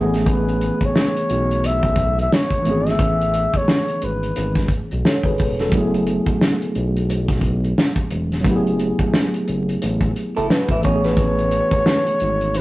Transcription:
Already playing: A1 E3 A3 B3 C#4 G#4
0.14 snare, closed hi-hat
0.26 B4, kick, closed hi-hat
0.49 closed hi-hat
0.61 closed hi-hat
0.81 kick, closed hi-hat
0.85 C#5
0.96 snare
1.16 closed hi-hat
1.30 B1, closed hi-hat
1.51 closed hi-hat
1.64 E5, closed hi-hat
1.83 kick, closed hi-hat
1.96 kick, closed hi-hat
2.19 E5, closed hi-hat
2.33 C#5, snare
2.51 kick, closed hi-hat
2.62 E3 A3, closed hi-hat
2.66 G#1 B3 C#4
2.71 G#4
2.87 E5, snare, closed hi-hat
2.99 A1, kick, closed hi-hat
3.21 closed hi-hat
3.34 closed hi-hat
3.54 C#5, kick, closed hi-hat
3.68 snare
3.88 closed hi-hat
4.02 G#1 B4, closed hi-hat
4.23 closed hi-hat
4.36 G#1, closed hi-hat
4.55 kick, snare, closed hi-hat
4.68 kick, closed hi-hat
4.91 B1, closed hi-hat
5.05 A4 C#5, snare
5.23 G#1 G#4 B4, kick, closed hi-hat
5.38 E1, kick, open hi-hat
5.59 F#4 A4, snare, closed hi-hat
5.69 F#1 F#3 G#3, kick, closed hi-hat
5.73 B3 E4
5.78 A3 G#4
5.94 closed hi-hat
6.07 closed hi-hat
6.26 kick, closed hi-hat
6.41 snare
6.62 closed hi-hat
6.75 B1, closed hi-hat
6.97 closed hi-hat
7.10 closed hi-hat
7.28 kick, snare, closed hi-hat
7.41 kick, closed hi-hat
7.64 closed hi-hat
7.78 snare
7.96 kick, closed hi-hat
8.11 E1, closed hi-hat
8.32 snare, closed hi-hat
8.41 F#3 A3, kick
8.45 F#1 B3 E4, closed hi-hat
8.49 G4
8.56 G#4
8.67 closed hi-hat
8.79 closed hi-hat
8.99 kick, closed hi-hat
9.14 snare
9.34 closed hi-hat
9.48 F#1, closed hi-hat
9.69 closed hi-hat
9.82 A1, closed hi-hat
10.01 kick, closed hi-hat
10.16 closed hi-hat
10.37 F#1 E4 A4, closed hi-hat
10.50 F#4 B4, snare
10.68 A1 B4 E5, kick, closed hi-hat
10.80 E3 A3, closed hi-hat
10.84 A1 B3 C#4 G#4 C#5, kick
10.89 F#4
10.95 G#4
11.04 F#4 B4, snare, closed hi-hat
11.17 kick, closed hi-hat
11.39 closed hi-hat
11.51 closed hi-hat
11.71 kick, closed hi-hat
11.86 snare
12.07 closed hi-hat
12.20 G#1, closed hi-hat
12.41 closed hi-hat
12.54 B4, closed hi-hat

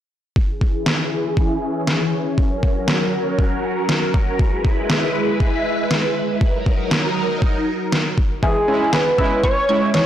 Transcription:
0.36 E3 C#4 G#4, kick
0.61 kick
0.86 snare
1.37 kick
1.87 snare
2.38 F#3 A#4, kick
2.63 kick
2.88 snare
3.39 kick
3.89 snare
4.14 kick
4.39 G#3 E4 B4, kick
4.65 kick
4.90 snare
5.40 kick
5.91 snare
6.41 F#3 D#4 A#4, kick
6.66 kick
6.91 snare
7.42 kick
7.92 snare
8.18 kick
8.43 E3 G#4, kick
8.68 G#3 C#4 E4
8.93 G#4 B4, snare
9.18 G#3 C#4 E4 E5, kick
9.43 C#5 C#6, kick
9.69 G#3 C#4 E4 G#6
9.94 E3 C#5, snare

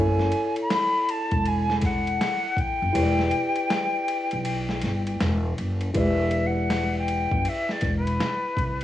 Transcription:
Already playing: F#1 E4 A4 C#5
0.00 G#5
0.19 snare
0.32 ride
0.56 ride
0.62 B5
0.70 snare, hi-hat pedal, ride
1.09 A5, ride
1.31 E1, kick, ride
1.45 G#5, ride
1.70 snare
1.81 F#5, kick, snare, ride
2.07 ride
2.21 snare, hi-hat pedal, ride
2.57 G5, kick, ride
2.82 F#1
2.93 E1 E4 G4 B4 C#5, ride
3.03 D5
3.19 snare
3.31 ride
3.56 ride
3.70 snare, hi-hat pedal, ride
4.08 ride
4.31 B1, ride
4.45 ride
4.69 snare
4.81 G1, snare, ride
5.07 ride
5.20 E1, snare, hi-hat pedal, ride
5.58 F#1, ride
5.81 ride
5.94 E1 E4 G4 B4 D5 E5, kick, ride
6.31 ride
6.46 F#5
6.70 snare, hi-hat pedal, ride
6.98 G5
7.08 ride
7.31 F#1, kick
7.45 E5, ride
7.69 D5, snare
7.81 E1, kick, snare, ride
7.96 B4
8.07 ride
8.20 snare, hi-hat pedal, ride
8.57 C2, kick, ride

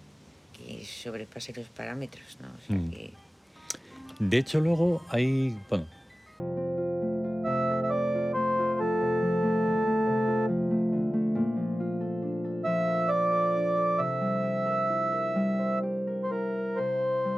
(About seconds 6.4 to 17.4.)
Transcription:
Already playing: F2 C3 G4
6.57 C4
6.77 F4
7.02 A3
7.24 F4
7.44 C3 E5
7.70 A4
7.83 E5
7.90 C4 D5
8.15 F4
8.34 A3 C5
8.59 F4
8.80 F2 A4
9.01 C3
9.22 F3
9.43 A3
9.65 D3
9.87 A3
10.06 C3
10.27 F4
10.49 F3
10.71 A3
10.92 D3
11.14 A3
11.35 A#2
11.56 F3
11.80 F4
12.01 A4
12.22 D4
12.44 A4
12.64 F3 E5
12.88 A#4
13.09 F4 D5
13.31 A4
13.55 D4
13.78 A4
13.98 C3 E5
14.21 G3
14.43 G4
14.66 A#4
14.89 E4
15.12 A#4
15.36 G3
15.59 C5
15.83 G4
16.07 A#4
16.23 C5
16.31 E4 A#4
16.56 A#4
16.76 C3 C5
17.25 G3

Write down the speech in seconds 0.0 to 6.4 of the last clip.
que sobrepase los parámetros, ¿no? O sea Mm. que De hecho, luego hay, bueno,